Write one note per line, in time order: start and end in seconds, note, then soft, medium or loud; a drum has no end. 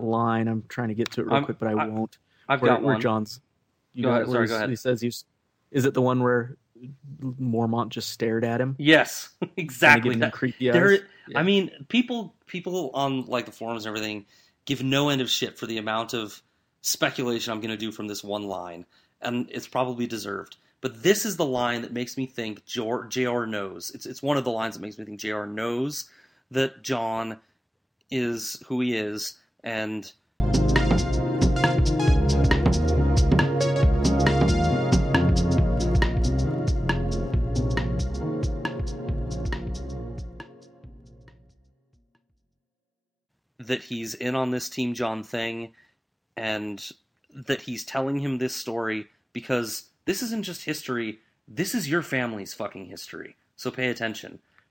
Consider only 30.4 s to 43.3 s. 30.40 30.99 G#1 loud
30.40 30.91 A#2 medium
30.40 31.41 C3 medium
30.40 31.57 D#3 medium
30.40 32.04 D#4 medium
30.40 35.57 F4 medium
30.40 35.53 A#4 medium
30.40 32.04 C5 medium
30.40 35.57 F5 medium
30.54 low bongo soft
30.54 cabasa medium
30.54 shaker medium
30.69 shaker soft
30.76 31.12 F5 medium
30.76 cross-stick loud
30.91 low bongo medium
30.98 31.19 A#1 loud
30.98 kick medium
30.98 cabasa medium
30.98 shaker medium
31.13 shaker soft
31.41 32.25 C3 medium
31.41 kick loud
31.41 low bongo medium
31.41 cabasa medium
31.41 shaker medium
31.56 31.61 F5 medium
31.61 31.84 D#3 medium
31.61 31.73 F5 medium
31.61 cross-stick loud
31.74 32.52 F3 medium
31.78 kick loud
31.85 32.26 D#3 medium
31.85 cabasa medium
31.85 shaker medium
31.99 32.13 G#5 medium
32.07 32.74 C#2 loud
32.07 35.54 G#4 medium
32.07 35.54 C#5 medium
32.07 35.54 D#5 medium
32.07 35.54 F5 medium
32.07 kick loud
32.29 cabasa medium
32.29 shaker medium
32.44 kick loud
32.44 shaker soft
32.51 cross-stick loud
32.66 kick medium
32.66 low bongo medium
32.73 32.96 D#2 loud
32.73 cabasa medium
32.73 shaker medium
32.88 shaker soft
32.95 33.38 C#2 loud
32.95 33.38 C#3 medium
33.17 kick loud
33.17 cabasa medium
33.17 shaker medium
33.32 low bongo medium
33.39 34.91 C#3 medium
33.39 cross-stick loud
33.61 33.70 C#5 medium
33.61 cabasa medium
33.61 shaker medium
33.76 33.80 C#5 medium
33.83 34.50 C#2 loud
33.83 kick loud
34.05 low bongo soft
34.05 cabasa medium
34.05 shaker medium
34.19 shaker soft
34.26 35.76 G#3 medium
34.26 34.47 F5 medium
34.26 cross-stick loud
34.41 low bongo medium
34.48 34.69 D#2 loud
34.48 35.76 F3 medium
34.48 35.11 F5 loud
34.48 kick medium
34.48 cabasa medium
34.48 shaker medium
34.63 shaker soft
34.70 35.76 C3 medium
34.92 35.76 C#3 medium
34.92 kick loud
34.92 low bongo medium
34.92 cabasa medium
34.92 shaker medium
35.14 35.35 F2 loud
35.14 cross-stick loud
35.29 kick loud
35.36 35.57 F2 loud
35.36 cabasa medium
35.36 shaker medium
35.51 shaker soft
35.58 36.25 A#1 medium
35.58 42.55 A#3 medium
35.58 42.60 F4 medium
35.58 42.55 F4 medium
35.58 42.55 G#4 medium
35.58 42.55 C5 medium
35.58 42.55 C#5 medium
35.58 42.60 F5 medium
35.58 kick loud
35.80 36.55 F3 medium
35.80 shaker medium
35.95 kick loud
35.95 shaker soft
36.02 cross-stick loud
36.17 kick medium
36.24 36.44 C2 loud
36.24 37.54 C3 medium
36.24 shaker medium
36.39 shaker soft
36.43 38.07 D#3 soft
36.56 38.19 F3 medium
36.67 kick loud
36.67 shaker medium
36.82 37.24 F1 medium
36.89 cross-stick loud
37.12 shaker medium
37.33 38.01 A#1 loud
37.33 kick loud
37.55 39.24 C3 medium
37.55 shaker medium
37.70 shaker soft
37.77 cross-stick loud
37.99 38.20 C2 loud
37.99 kick medium
37.99 shaker medium
38.14 shaker soft
38.21 39.89 D#3 medium
38.43 kick loud
38.43 shaker medium
38.65 cross-stick loud
38.80 kick loud
38.87 shaker medium
39.09 39.76 A#1 medium
39.09 40.77 C#3 soft
39.09 kick loud
39.31 shaker medium
39.45 kick loud
39.45 shaker soft
39.52 cross-stick loud
39.67 kick medium
39.74 39.97 C2 loud
39.74 shaker medium
39.89 shaker soft
39.96 40.39 A#1 loud
40.18 kick loud
40.18 shaker medium
40.40 cross-stick loud
40.62 shaker medium
40.83 41.51 A#1 medium
40.83 42.52 C3 medium
40.83 kick loud
41.06 shaker medium
41.21 shaker soft
41.28 cross-stick medium
41.49 41.70 C2 loud
41.49 kick medium
41.49 shaker medium
41.64 shaker soft
41.93 42.77 A#2 medium
41.93 kick medium
41.93 shaker soft
42.15 cross-stick loud
42.30 42.36 F1 medium
42.30 kick loud
42.37 42.57 F1 medium
42.37 shaker soft
42.52 shaker soft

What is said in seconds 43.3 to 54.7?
that he's in on this Team Jon thing, and that he's telling him this story because this isn't just history. This is your family's fucking history. So pay attention.